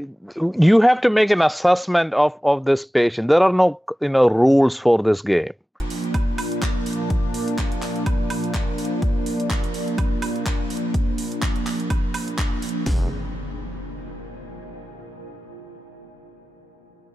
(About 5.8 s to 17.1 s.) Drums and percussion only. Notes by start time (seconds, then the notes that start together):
5.90 open hi-hat
6.04 closed hi-hat
6.14 kick, closed hi-hat, high woodblock
6.38 open hi-hat, high woodblock
6.52 closed hi-hat
6.62 kick, clap, closed hi-hat
6.86 open hi-hat
6.93 closed hi-hat
7.10 kick, closed hi-hat
7.34 open hi-hat
7.48 closed hi-hat
7.58 kick, clap
7.72 closed hi-hat
7.82 clap, open hi-hat
7.96 closed hi-hat
8.06 kick, closed hi-hat, high woodblock
8.30 open hi-hat, high woodblock
8.44 closed hi-hat
8.54 kick, clap, closed hi-hat
8.78 open hi-hat
8.85 closed hi-hat
9.02 kick, closed hi-hat
9.26 open hi-hat
9.40 closed hi-hat
9.50 kick, clap
9.64 closed hi-hat
9.74 open hi-hat
9.88 closed hi-hat
9.98 kick, closed hi-hat, high woodblock
10.22 open hi-hat, high woodblock
10.36 closed hi-hat
10.46 kick, clap, closed hi-hat
10.70 open hi-hat
10.77 closed hi-hat
10.94 kick, closed hi-hat
11.18 open hi-hat
11.32 closed hi-hat
11.42 kick, clap
11.56 closed hi-hat
11.66 clap, open hi-hat
11.80 closed hi-hat
11.90 kick, closed hi-hat, high woodblock
12.14 open hi-hat, high woodblock
12.28 closed hi-hat
12.38 kick, clap, closed hi-hat
12.62 open hi-hat
12.69 closed hi-hat
12.86 kick, snare, open hi-hat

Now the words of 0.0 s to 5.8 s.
you have to make an assessment of, of this patient. There are no you know rules for this game.